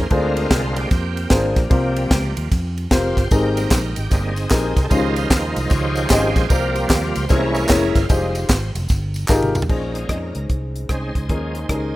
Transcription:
Already playing: C5
0.10 D2 D3 G#3 C4 D4 F4 G#4 A#4 C5, kick, ride
0.37 ride
0.51 C2, kick, snare, ride
0.76 D3 G#3 A#3 C4 G4, ride
0.91 F2, kick, snare, ride
1.17 ride
1.30 G#1 D4 F4 G#4 A#4 C5, kick, snare, ride
1.56 A#1 A#3 G4, kick, snare, ride
1.69 C2 C3 F3 G3 A#3 C4 F4 G4 A#4 C5, kick, ride
1.96 ride
2.11 C#2, kick, snare, ride
2.36 D#2 F3 G3 A#3, ride
2.52 F2, kick, snare, ride
2.78 ride
2.90 F1 C4 F4 G4 A#4 C5, kick, snare, ride
3.17 G1, kick, snare, ride
3.31 G#1 G#2 C4 D#4 G4 G#4 A#4 G5, kick, ride, tambourine
3.56 G3 A#3 C4, ride, tambourine
3.71 A#1, kick, snare, clap, ride, tambourine
3.96 G#1 G4, ride, tambourine
4.10 G1 G3 A#3 C4 D#4 G#4, kick, snare, ride, tambourine
4.36 ride, tambourine
4.50 A#1 C4 D#4 G4 G#4 A#4, kick, snare, clap, ride, tambourine
4.76 C2 G#4, kick, snare, ride, tambourine
4.84 A4
4.89 C#2 C#3 D#3 F3 G#3 C#4 D#4 F4 G4 A#4 C5, kick, ride, tambourine
5.16 ride, tambourine
5.29 D#2 D#4 F4 A#4, kick, snare, clap, ride, tambourine
5.56 C2, ride, tambourine
5.70 C#2 F4 G4 C#5, kick, snare, ride, tambourine
5.95 ride, tambourine
6.09 G#1 C4 C#4 D#4 F4 G4 G#4 D#5, kick, snare, clap, ride, tambourine
6.36 A#1, kick, snare, ride, tambourine
6.48 C2 C3 F3 G3 A#3 C4 F4 G4 A#4 C5, kick, ride, tambourine
6.75 ride, tambourine
6.90 D#2, kick, snare, clap, ride, tambourine
7.15 C#2 C5, ride, tambourine
7.29 C2 C3 E3 G#3 A#3 C#4 E4 G#4 A#4 C5 C#5, kick, snare, ride, tambourine
7.54 ride, tambourine
7.69 F1 C#4 E4 G#4 A#4 C#5, kick, snare, clap, ride, tambourine
7.95 G1 G#3 C5 F5, kick, snare, ride, tambourine
8.09 F1 G3 G#3 D#4 F4 G4 G#4 C5, kick, ride, tambourine
8.35 ride, tambourine
8.49 G#1, kick, snare, clap, ride, tambourine
8.75 F1, ride, tambourine
8.88 G1, kick, snare, ride, tambourine
9.14 ride, tambourine
9.28 G#1 D#4 F4 G4 G#4 A#4, kick, snare, clap, tambourine
9.43 high tom
9.55 C2, mid tom, tambourine
9.62 floor tom
9.69 A#1 A#2 G#3 C#4 D#4 G#4 A#4 C5, kick, crash
9.94 G#3 C4 C#4 D#4, closed hi-hat
10.09 F2 C#4 D#4 G#4 D#5, kick, cross-stick, closed hi-hat
10.35 C#2, closed hi-hat
10.49 C2, kick, cross-stick, closed hi-hat
10.76 closed hi-hat
10.89 C2 G#3 C4 C#4 D#4 G#4 C5, kick, cross-stick, closed hi-hat
11.15 C#2, kick, cross-stick, closed hi-hat
11.28 D#2 D#3 F3 G#3 A#3 C#4 D#4 G#4 A#4, kick, closed hi-hat
11.55 closed hi-hat
11.69 C#2 C#4 D#4 G4 A#4, kick, cross-stick, closed hi-hat
11.74 G#4

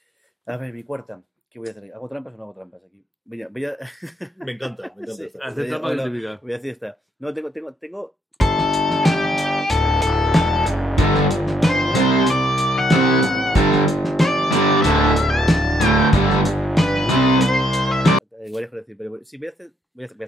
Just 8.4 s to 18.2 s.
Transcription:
8.41 G1 A4, kick, closed hi-hat
8.58 snare
8.73 closed hi-hat
8.90 snare
9.05 G4, snare, closed hi-hat
9.38 closed hi-hat
9.70 D1 A4, closed hi-hat
10.02 D1 A4, closed hi-hat
10.34 E1, snare, closed hi-hat
10.66 F#1, closed hi-hat
10.98 G1 G2 D3 G3, kick, closed hi-hat
11.15 snare
11.31 closed hi-hat
11.47 snare
11.62 C5, snare, closed hi-hat
11.95 C2 C3 G3 C4, closed hi-hat
12.27 D5, closed hi-hat
12.58 closed hi-hat
12.78 F#5
12.90 C3 G3 C4, snare, closed hi-hat
13.23 A1, closed hi-hat
13.55 G1 G2 D3 G3, kick, closed hi-hat
13.72 snare
13.88 closed hi-hat
14.04 snare
14.19 D5, snare, closed hi-hat
14.51 G2 D3 G3, closed hi-hat
14.82 D1 D2 A2 D3 E5, closed hi-hat
15.16 closed hi-hat
15.30 A5
15.48 snare, closed hi-hat
15.80 D2 A2 D3, closed hi-hat
15.87 G5
16.13 G1 G2 D3 G3, kick, closed hi-hat
16.30 snare
16.45 closed hi-hat
16.77 B4, snare, closed hi-hat
17.09 C2 C3 G3 C4, closed hi-hat
17.41 C5, closed hi-hat
17.73 closed hi-hat
17.91 E5
18.05 C3 G3 C4 D5, snare, closed hi-hat

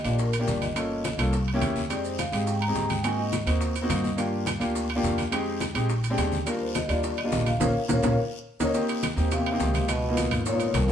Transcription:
0.04 A#1 A#3 D4 F4 G4 D5, high timbale, short guiro, maracas
0.18 A#4, high bongo, maracas
0.33 high conga, high timbale, maracas
0.39 A#3 D4 F4 G4
0.47 G1 D5, high bongo, low bongo, high conga, short guiro, maracas
0.61 D#5, high conga, high timbale, short guiro, maracas
0.75 A#3 C#4 F4 A4, high bongo, high conga, high timbale, long guiro, maracas
0.90 high bongo, high conga
1.04 high bongo, high conga, high timbale, short guiro, maracas
1.17 C2 A#3 C#4 F4 A4, high bongo, high timbale, short guiro, maracas
1.33 high bongo, long guiro, maracas
1.48 high bongo, high conga, high timbale
1.53 A#3 C#4 E4 G4
1.61 F2, high bongo, low bongo, high conga, high timbale, low timbale, short guiro, maracas
1.76 high conga, short guiro, maracas
1.89 G#3 C4 D#4 G4 D5, high bongo, high conga, high timbale, long guiro, maracas
2.04 C5, high conga, maracas
2.18 F5, high bongo, high conga, high timbale, short guiro, maracas
2.32 G#2 G#3 C4 D#4 G4, high conga, high timbale, short guiro, maracas
2.46 G5, high bongo, long guiro, maracas
2.61 A#5, high conga, high timbale
2.68 G#3 C4 D#4 G4
2.75 G#2, high bongo, low bongo, high conga, short guiro, maracas
2.89 G5, high conga, high timbale, short guiro, maracas
3.03 A#3 C4 D#4 F#4 G#5, high bongo, high conga, high timbale, maracas
3.18 D#5, high bongo, high conga
3.32 high bongo, high conga, high timbale, short guiro, maracas
3.46 D#2 A#3 C4 D#4 F#4 C5, high bongo, high timbale, short guiro, maracas
3.61 high bongo, high conga, long guiro, maracas
3.75 high bongo, high conga, high timbale, maracas
3.82 A#3 C4 D#4 F#4
3.89 G2 F5, high bongo, low bongo, high conga, high timbale, short guiro, maracas
4.04 D#5, high conga, short guiro, maracas
4.17 A#3 D4 F4 G4, high bongo, high conga, high timbale, long guiro, maracas
4.32 high conga
4.46 high bongo, high conga, high timbale, short guiro, maracas
4.60 D2 A#3 D4 F4 G4, high conga, high timbale, short guiro, maracas
4.75 high bongo, high conga, long guiro, maracas
4.89 high conga, high timbale
4.95 A#3 D4 F4 G4
5.03 F2, high bongo, low bongo, high conga, short guiro, maracas
5.18 high conga, high timbale, short guiro, maracas
5.31 G#3 C4 D#4 G4, high bongo, high conga, high timbale, long guiro, maracas
5.46 high bongo, high conga
5.60 high bongo, high conga, high timbale, short guiro, maracas
5.74 A#1 G#3 C4 D#4 G4, high bongo, high timbale, short guiro, maracas
5.89 high bongo, high conga, long guiro, maracas
6.04 high bongo, high conga, high timbale, maracas
6.10 G#3 C4 D4 G4
6.18 D#2, high bongo, low bongo, high conga, high timbale, low timbale, short guiro, maracas
6.32 high conga, short guiro, maracas
6.46 G3 A#3 D4 F4 A#4, high bongo, high conga, high timbale, long guiro, maracas
6.61 C5, high conga
6.75 D#5, high bongo, high conga, high timbale, short guiro, maracas
6.88 D#2 G3 A#3 D4 F4 D5, high conga, high timbale, short guiro, maracas
7.03 high bongo, high conga, long guiro, maracas
7.18 D#5, high conga, high timbale
7.24 G3 A#3 D4 F4
7.32 A#1, high bongo, low bongo, high conga, low timbale, short guiro, maracas
7.46 F5, high conga, high timbale, short guiro, maracas
7.60 A#1 A#3 C#4 F4 A#4 C#5 F5, low bongo, high conga, high timbale, long guiro, maracas
7.88 A#1 A#3 C#4 F4 A#4 C#5 F5, low bongo, high conga, high timbale, long guiro, maracas
8.02 A#1 A#3 C#4 F4 A#4 C#5 F5, low bongo, high conga, high timbale, long guiro, maracas
8.60 D#2 A#3 C#4 D#4 A#4 C#5 D#5, low bongo, high conga, high timbale, long guiro, maracas
8.74 A#3 C4 D#4 G4, high bongo, high conga, long guiro, maracas
8.89 high bongo, high conga, high timbale, maracas
9.03 high bongo, high conga, high timbale, short guiro, maracas
9.16 D#2 G#2 A#3 C4 D#4 G4 C5, high bongo, short guiro, maracas
9.31 C3 F5, high bongo, high conga, high timbale, maracas
9.38 A#3 C4 D#4 G4
9.46 high bongo, high conga, high timbale
9.52 A#3 C4 D#4 G4
9.60 C#2, high bongo, low bongo, high conga, low timbale, short guiro, maracas
9.74 high conga, high timbale, short guiro, maracas
9.88 B2 D#5, high bongo, high conga, high timbale, long guiro, maracas
10.03 high bongo, high conga
10.09 A#3 B3 D#4 F4
10.17 high bongo, high conga, high timbale, short guiro, maracas
10.31 G#1, high bongo, high conga, low conga, high timbale, short guiro, maracas
10.45 A#2 C#5, high bongo, high conga, long guiro, maracas
10.52 A#3 B3 D#4 F4
10.60 high conga, high timbale, maracas
10.74 C2 F2 A#4, high bongo, low bongo, high conga, high timbale, short guiro, maracas
10.88 A#3 B3, high conga

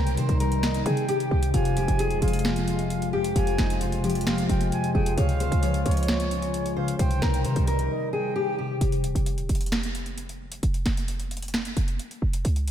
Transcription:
Already playing: C2 C3 G3 C4 D#4 A#4 G5
0.07 closed hi-hat
0.17 C3 D#3 C5, closed hi-hat
0.29 C2, closed hi-hat
0.40 G3 A#4, closed hi-hat, open hi-hat
0.52 closed hi-hat
0.63 D#5, finger snap, snare, closed hi-hat
0.74 closed hi-hat
0.86 C3 C4 G#4 G5, closed hi-hat
0.97 closed hi-hat
1.08 G4, closed hi-hat
1.20 closed hi-hat
1.31 C2 C3 G4
1.43 closed hi-hat
1.54 F1 F2 G#3 F4 G#5, closed hi-hat
1.65 closed hi-hat
1.77 D#1 G#3 G4, closed hi-hat
1.88 F1, closed hi-hat
1.99 C3 G#4, closed hi-hat
2.11 D#1, closed hi-hat
2.22 F1 F3 G#4 F5, closed hi-hat
2.28 closed hi-hat
2.33 closed hi-hat
2.39 closed hi-hat
2.45 finger snap, snare, closed hi-hat
2.56 closed hi-hat
2.68 G#3, closed hi-hat
2.79 closed hi-hat
2.90 closed hi-hat
3.02 closed hi-hat
3.13 F2 G4 G5
3.24 closed hi-hat
3.36 F1 F2 F4 G#5, closed hi-hat
3.47 closed hi-hat
3.58 F1 G#3 D#4, finger snap, snare, closed hi-hat
3.70 closed hi-hat
3.81 C3 F4, closed hi-hat
3.92 closed hi-hat
4.04 F3 G4, closed hi-hat
4.10 closed hi-hat
4.15 closed hi-hat
4.21 closed hi-hat
4.27 F5, finger snap, snare, closed hi-hat
4.38 closed hi-hat
4.49 F1 G#3 G5, closed hi-hat
4.61 closed hi-hat
4.72 G#5, closed hi-hat
4.84 closed hi-hat
4.95 F1 F2 G#4 G5
5.06 closed hi-hat
5.17 C#2 C#3 F4 C#5 F5, closed hi-hat
5.29 closed hi-hat
5.40 C#4 C5, closed hi-hat
5.52 C#2, closed hi-hat
5.63 F3 C#5, closed hi-hat
5.74 closed hi-hat
5.85 C#2 G#3 C#5, closed hi-hat
5.91 closed hi-hat
5.97 closed hi-hat
6.03 closed hi-hat
6.08 finger snap, snare, closed hi-hat
6.20 closed hi-hat
6.31 C#4, closed hi-hat
6.42 closed hi-hat
6.54 closed hi-hat
6.66 closed hi-hat
6.76 C#3 C5 F5
6.88 closed hi-hat
6.99 C2 C3 G3 D#4 C5 G5, closed hi-hat
7.11 closed hi-hat
7.22 C2 C4 A#4, finger snap, snare, closed hi-hat
7.34 closed hi-hat
7.45 C3 D#3 C5, closed hi-hat
7.56 C2, closed hi-hat
7.67 G3 A#4, closed hi-hat, open hi-hat
7.79 closed hi-hat
7.90 D#5
8.13 C4 G#4 G5
8.36 G4
8.58 C3 G4
8.81 F1, closed hi-hat
8.92 closed hi-hat
9.04 D#1, closed hi-hat
9.15 F1, closed hi-hat
9.26 closed hi-hat
9.38 D#1, closed hi-hat
9.49 F1, closed hi-hat
9.55 closed hi-hat
9.61 closed hi-hat
9.66 closed hi-hat
9.72 finger snap, snare, closed hi-hat
9.83 closed hi-hat
9.95 closed hi-hat
10.06 closed hi-hat
10.18 closed hi-hat
10.29 closed hi-hat
10.52 closed hi-hat
10.63 F1, closed hi-hat
10.74 closed hi-hat
10.86 F1, finger snap, snare, closed hi-hat
10.97 closed hi-hat
11.08 closed hi-hat
11.20 closed hi-hat
11.31 closed hi-hat
11.37 closed hi-hat
11.42 closed hi-hat
11.48 closed hi-hat
11.54 finger snap, snare, closed hi-hat
11.65 closed hi-hat
11.77 F1, closed hi-hat
11.88 closed hi-hat
11.99 closed hi-hat
12.11 closed hi-hat
12.22 F1
12.33 closed hi-hat
12.45 C#2, closed hi-hat
12.56 closed hi-hat

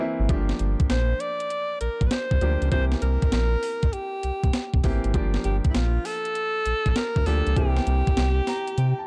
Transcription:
0.00 E3 A#3 C4 E4
0.20 G#1
0.29 G1 F3 A3 D4 G4, kick, closed hi-hat
0.36 A#3
0.49 snare
0.59 G1, closed hi-hat
0.80 kick, closed hi-hat
0.90 A#1 C5, snare, closed hi-hat
1.20 D5, closed hi-hat
1.40 closed hi-hat
1.50 closed hi-hat
1.81 A#1 A#4, closed hi-hat
2.01 A#1, kick, closed hi-hat
2.07 B4
2.11 C5, snare, closed hi-hat
2.31 C2, kick
2.41 D2 F3 A#3 D4 G4, closed hi-hat
2.62 C#2, closed hi-hat
2.71 C2 E3 A#3 C4 G4 C5, kick, closed hi-hat
2.92 snare
3.02 C2 A#4, closed hi-hat
3.22 kick, closed hi-hat
3.32 A#1, snare, closed hi-hat
3.63 open hi-hat
3.83 kick, closed hi-hat
3.93 G4, closed hi-hat
4.23 C2, closed hi-hat
4.44 C2, kick, closed hi-hat
4.53 snare, closed hi-hat
4.74 C2, kick
4.84 A1 E3 A#3 C4 G4, kick, open hi-hat
5.04 G#1, closed hi-hat
5.14 G1 F3 A#3 D4 G4, kick, closed hi-hat
5.34 snare
5.44 G1 G4, closed hi-hat
5.64 kick, closed hi-hat
5.70 E4
5.75 A#1 F4, snare, closed hi-hat
6.05 A4, open hi-hat
6.25 closed hi-hat
6.35 closed hi-hat
6.66 A#1, closed hi-hat
6.86 A#1, kick, closed hi-hat
6.96 A#4, snare, closed hi-hat
7.16 D2, kick
7.26 D2 F3 A#3 D4 G4 A4, open hi-hat
7.47 C#2, closed hi-hat
7.56 C2 E3 A#3 C4 G4, kick, closed hi-hat
7.77 snare
7.87 C2, closed hi-hat
8.07 kick, closed hi-hat
8.17 C2, snare, closed hi-hat
8.47 A#5, snare, open hi-hat
8.67 closed hi-hat
8.78 C3 G5, closed hi-hat
8.99 A5

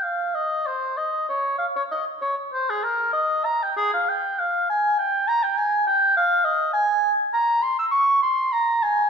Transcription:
0.03 F5
0.34 D#5
0.66 C5
0.97 D#5
1.29 C#5
1.58 F5
1.76 C#5
1.91 D#5
2.22 C#5
2.53 C5
2.70 G#4
2.83 A#4
3.13 D#5
3.45 A#5
3.63 G5
3.77 G#4
3.93 F5
4.09 G5
4.39 F5
4.70 G#5
4.99 G5
5.28 A#5
5.43 G5
5.57 G#5
5.87 G5
6.17 F5
6.44 D#5
6.73 G#5
7.33 A#5
7.63 C6
7.79 E6
7.91 C#6
8.22 C6
8.52 A#5
8.83 G#5

